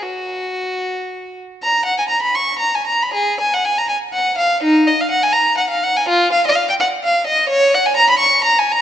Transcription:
violin
0.03 F#4
1.63 A#5
1.85 F#5
1.98 G#5
2.09 A#5
2.22 B5
2.35 C#6
2.59 A#5
2.75 G#5
2.87 A#5
3.03 B5
3.14 G#4
3.40 G#5
3.54 F#5
3.65 G#5
3.78 A#5
3.89 G#5
4.13 F#5
4.38 F5
4.64 D#4
4.88 D#5
5.01 F5
5.10 F#5
5.23 G#5
5.33 A#5
5.58 F#5
5.70 F5
5.84 F#5
5.97 G#5
6.09 F4
6.32 F5
6.47 D#5
6.56 F5
6.69 G5
6.80 F#5
7.04 F5
7.27 D#5
7.50 C#5
7.75 F#5
7.86 G#5
7.97 A#5
8.10 B5
8.20 C#6
8.44 A#5
8.59 G#5
8.72 A#5

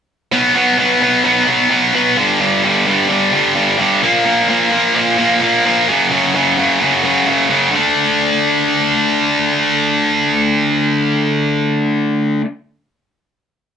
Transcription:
distorted electric guitar
0.32 B2 F#3 B3
0.55 B2 F#3 B3
0.78 B2 F#3 B3
1.02 B2 F#3 B3
1.25 B2 F#3 B3
1.47 B2 F#3 B3
1.70 B2 F#3 B3
1.94 B2 F#3 B3
2.17 G2 D3 G3
2.40 G2 D3 G3
2.63 G2 D3 G3
2.86 G2 D3 G3
3.09 G2 D3 G3
3.32 G2 D3 G3
3.55 G2 D3 G3
3.78 G2 D3 G3
4.03 A#2 F3 A#3
4.25 A#2 F3 A#3
4.49 A#2 F3 A#3
4.71 A#2 F3 A#3
4.94 A#2 F3 A#3
5.18 A#2 F3 A#3
5.42 A#2 F3 A#3
5.65 A#2 F3 A#3
5.88 F#2 C#3 F#3
6.11 F#2 C#3 F#3
6.34 F#2 C#3 F#3
6.58 F#2 C#3 F#3
6.80 F#2 C#3 F#3
7.04 F#2 C#3 F#3
7.27 F#2 C#3 F#3
7.50 F#2 C#3 F#3
7.72 D3 A3
7.76 D4

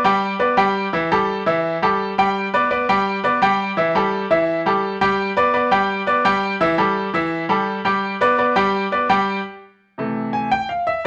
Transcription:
grand piano
0.04 G3 G4 G5
0.39 B3 B4 D5
0.57 G3 G4 G5
0.93 E3 E4 E5
1.11 G3 G4 A4
1.46 E3 E4 E5
1.82 G3 G4 A4
2.18 G3 G4 G5
2.54 B3 B4 D5
2.70 B3 B4 D5
2.89 G3 G4 G5
3.24 B3 B4 D5
3.42 G3 G4 G5
3.77 E3 E4 E5
3.95 G3 G4 A4
4.30 E3 E4 E5
4.66 G3 G4 A4
5.01 G3 G4 G5
5.37 B3 B4 D5
5.54 B3 B4 D5
5.71 G3 G4 G5
6.07 B3 B4 D5
6.25 G3 G4 G5
6.61 E3 E4 E5
6.78 G3 G4 A4
7.14 E3 E4 E5
7.49 G3 G4 A4
7.85 G3 G4 G5
8.21 B3 B4 D5
8.38 B3 B4 D5
8.56 G3 G4 G5
8.92 B3 B4 D5
9.09 G3 G4 G5
9.98 C3 E3 A3
10.33 G#5
10.52 G5
10.69 F5
10.87 E5

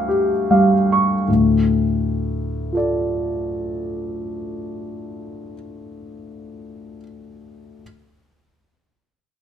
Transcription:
grand piano
Already playing: D2 G4 F5 G5 C#6
0.09 G4
0.51 G3 F5
0.92 C#6
1.28 D2 A2
2.73 F4 A4
2.77 D5

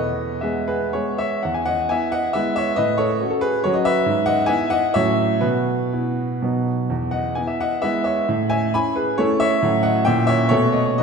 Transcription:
grand piano
Already playing: E2 B4 D#5
0.41 G#3 B3 G#4 B4 E5
0.68 G#4 B4
0.93 G#3 B3 G#4 C#5
1.18 C#5 E5
1.43 E2 F#5
1.54 G#5
1.66 D#5 F#5
1.89 B3 E4 E5 G#5
2.12 D#5 F#5
2.33 G#3 B3 E4 B4 E5
2.56 C#5 E5
2.76 A2 B4 D#5
2.98 A4 C#5
3.21 C#4 F#4
3.30 A4
3.41 G#4 B4
3.64 F#3 C#4 F#4 C#5
3.73 D#5
3.85 B4 E5
4.06 G#2
4.26 D#5 F#5
4.46 B3 E4 E5 G#5
4.70 D#5 F#5
4.94 A2 F#3 C#4 F#4 C#5 E5
5.41 B2 F#4 B4
5.93 B3 E4
6.42 B2 F#3 B3 D#4
6.90 E2
7.11 D#5 F#5
7.35 B3 E4 G#5
7.47 E5
7.61 D#5 F#5
7.82 G#3 B3 E4 B4 E5
8.04 C#5 E5
8.29 A2
8.50 E5 G#5
8.74 C#4 E4 G#5 B5
8.96 G#4 B4
9.18 A3 C#4 E4 A4 C#5
9.40 C#5 E5
9.62 A2 F#3 C#4 F#4
9.83 D#5 F#5
10.05 A#2 A#3 C#4 E4 E5 G5
10.27 C#5 E5
10.49 B2 A3 B3 F#4 A4 C#5
10.73 D#5
10.86 C#5
10.98 B4 D#5

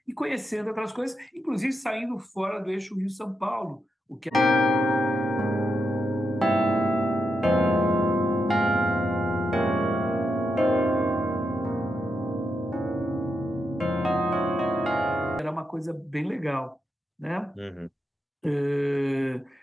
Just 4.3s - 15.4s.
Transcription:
church bells
4.35 C4 A#4 G5
5.39 G#3
6.41 G3 E5
7.43 F3 G#4 C5
8.49 G#3 F5
9.53 A#3 G4 C#5
10.57 C4 G4 C5
11.65 A#3
12.72 C#4
13.80 F3 C5
14.05 D#5
14.33 C#5
14.59 D#5
14.85 F4 G#4 F5

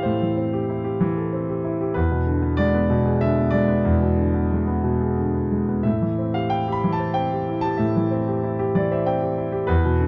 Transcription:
grand piano
Already playing: A2 E3 C4 E4 G4 A4 C5 D5 E5 F5 G5
0.03 A2 C5
0.22 E3
0.36 C4
0.53 G4
0.69 E4
0.84 G4
1.00 E3
1.17 A4
1.33 C4
1.49 G4
1.64 E4
1.81 G4
1.94 E2 B4
2.11 B2
2.27 D3
2.42 B3
2.57 G#3 D5
2.74 B3
2.90 B2
3.05 G#4
3.21 D3 E5
3.37 B3
3.50 G#3 D5
3.68 B3
3.85 E2
4.02 B2
4.17 D3
4.34 B3
4.52 G#3
4.67 B3
4.84 B2
5.01 G#4
5.18 D3
5.34 B3
5.51 G#3
5.69 B3
5.83 A2 E5
6.02 E3
6.18 C4
6.34 G4 F5
6.50 E4 G5
6.68 G4
6.72 B5
6.84 E3
6.93 A5
7.00 C5
7.14 C4 G5
7.32 G4
7.48 E4
7.61 G4 A5
7.78 A2 E5
7.96 E3
8.11 C4
8.28 G4
8.43 E4
8.59 G4
8.75 E3 D5
8.91 C5 E5
9.06 C4 G5
9.22 G4
9.38 E4
9.52 G4
9.67 E2 B4
9.85 B2
10.00 D3

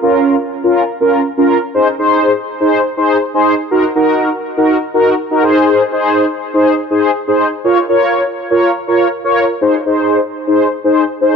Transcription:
analog polysynth
0.02 C#4 F4 A#4
0.64 C#4 F4 A#4
1.01 C#4 F4 A#4
1.37 C#4 F4 A#4
1.74 D#4 G#4 C5
1.99 D#4 G#4 C5
2.60 D#4 G#4 C5
2.97 D#4 G#4 C5
3.34 D#4 G#4 C5
3.71 D#4 F#4 A#4
3.96 D#4 F#4 A#4
4.57 D#4 F#4 A#4
4.94 D#4 F#4 A#4
5.31 D#4 F#4 A#4
5.43 D#4 G#4 C5
5.92 D#4 G#4 C5
6.54 D#4 G#4 C5
6.91 D#4 G#4 C5
7.28 D#4 G#4 C5
7.64 F4 A#4 C#5
7.89 F4 A#4 C#5
8.51 F4 A#4 C#5
8.88 F4 A#4 C#5
9.24 F4 A#4 C#5
9.61 D#4 G#4 C5
9.86 D#4 G#4 C5
10.47 D#4 G#4 C5
10.84 D#4 G#4 C5
11.21 D#4 G#4 C5

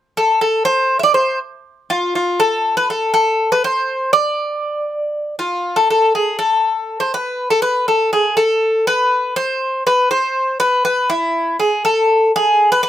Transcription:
bouzouki
0.17 A4
0.41 A4
0.65 C5
0.99 D5 E5
1.14 C5
1.90 F4
2.15 F4
2.40 A4
2.77 B4
2.90 A4
3.14 A4
3.52 B4
3.64 C5
4.13 D5
5.39 F4
5.76 A4
5.90 A4
6.15 G#4
6.39 A4
7.00 C5
7.14 B4
7.50 A4
7.62 B4
7.88 A4
8.13 G#4
8.37 A4
8.87 B4
9.36 C5
9.87 B4
10.11 C5
10.60 B4
10.85 B4
11.10 E4
11.60 G#4
11.85 A4
12.36 G#4
12.72 B4
12.83 B4

